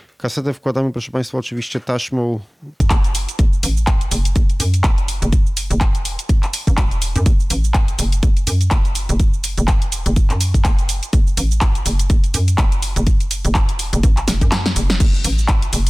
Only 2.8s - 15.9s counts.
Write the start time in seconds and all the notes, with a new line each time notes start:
2.80 kick, closed hi-hat, shaker
2.90 F#1, kick, clap, closed hi-hat, shaker
3.04 closed hi-hat, shaker
3.15 open hi-hat, shaker
3.29 closed hi-hat, shaker
3.39 F#1, kick, closed hi-hat, shaker
3.53 shaker
3.63 A1, open hi-hat, shaker
3.77 shaker
3.87 kick, clap, closed hi-hat, shaker
4.01 closed hi-hat, shaker
4.11 F#1, open hi-hat, shaker
4.25 closed hi-hat, shaker
4.36 F#1, kick, closed hi-hat, shaker
4.50 closed hi-hat, shaker
4.60 F#2, open hi-hat, shaker
4.74 closed hi-hat, shaker
4.84 F#1, kick, clap, closed hi-hat, shaker
4.98 closed hi-hat, shaker
5.08 open hi-hat, shaker
5.22 F#1, closed hi-hat, shaker
5.32 kick, closed hi-hat, shaker
5.46 shaker
5.57 open hi-hat, shaker
5.70 F#1, closed hi-hat, shaker
5.81 kick, clap, closed hi-hat, shaker
5.95 closed hi-hat, shaker
6.05 open hi-hat, shaker
6.19 closed hi-hat, shaker
6.29 kick, closed hi-hat, shaker
6.43 clap, closed hi-hat, shaker
6.53 open hi-hat, shaker
6.67 A1, kick, closed hi-hat, shaker
6.77 E1, kick, clap, closed hi-hat, shaker
6.91 closed hi-hat, shaker
7.02 open hi-hat, shaker
7.16 F#2, closed hi-hat, shaker
7.26 F#1, kick, closed hi-hat, shaker
7.40 shaker
7.50 A1, open hi-hat, shaker
7.64 shaker
7.74 kick, clap, closed hi-hat, shaker
7.88 closed hi-hat, shaker
7.99 F#1, open hi-hat, shaker
8.12 closed hi-hat, shaker
8.23 F#1, kick, closed hi-hat, shaker
8.37 closed hi-hat, shaker
8.47 F#2, open hi-hat, shaker
8.61 closed hi-hat, shaker
8.71 F#1, kick, clap, closed hi-hat, shaker
8.85 closed hi-hat, shaker
8.95 open hi-hat, shaker
9.09 F#1, closed hi-hat, shaker
9.20 kick, closed hi-hat, shaker
9.34 shaker
9.44 open hi-hat, shaker
9.58 F#1, closed hi-hat, shaker
9.68 kick, clap, closed hi-hat, shaker
9.82 closed hi-hat, shaker
9.92 open hi-hat, shaker
10.06 F#1, closed hi-hat, shaker
10.16 kick, closed hi-hat, shaker
10.30 F#2, clap, closed hi-hat, shaker
10.41 open hi-hat, shaker
10.54 kick, closed hi-hat, shaker
10.65 F#1, kick, clap, closed hi-hat, shaker
10.79 closed hi-hat, shaker
10.89 open hi-hat, shaker
11.03 closed hi-hat, shaker
11.13 F#1, kick, closed hi-hat, shaker
11.27 shaker
11.37 A1, open hi-hat, shaker
11.51 shaker
11.61 kick, clap, closed hi-hat, shaker
11.75 closed hi-hat, shaker
11.86 F#1, open hi-hat, shaker
11.99 closed hi-hat, shaker
12.10 F#1, kick, closed hi-hat, shaker
12.24 closed hi-hat, shaker
12.34 F#2, open hi-hat, shaker
12.48 closed hi-hat, shaker
12.58 F#1, kick, clap, closed hi-hat, shaker
12.72 closed hi-hat, shaker
12.82 open hi-hat, shaker
12.96 F#1, closed hi-hat, shaker
13.07 kick, closed hi-hat, shaker
13.20 closed hi-hat, shaker
13.31 open hi-hat, shaker
13.45 F#1, closed hi-hat, shaker
13.55 kick, clap, closed hi-hat, shaker
13.69 closed hi-hat, shaker
13.79 open hi-hat, shaker
13.93 F#1, closed hi-hat, shaker
14.03 A1, kick, closed hi-hat, shaker
14.17 clap, closed hi-hat, shaker
14.28 F#1, snare, open hi-hat, shaker
14.41 F#2, kick, closed hi-hat, shaker
14.52 snare, clap, closed hi-hat, shaker
14.66 snare, closed hi-hat, shaker
14.76 F#1, open hi-hat, shaker
14.90 snare, closed hi-hat, shaker
15.00 F#1, kick, closed hi-hat, crash, shaker
15.14 shaker
15.24 A1, open hi-hat, shaker
15.38 shaker
15.48 kick, clap, closed hi-hat, shaker
15.62 closed hi-hat, shaker
15.73 F#1, open hi-hat, shaker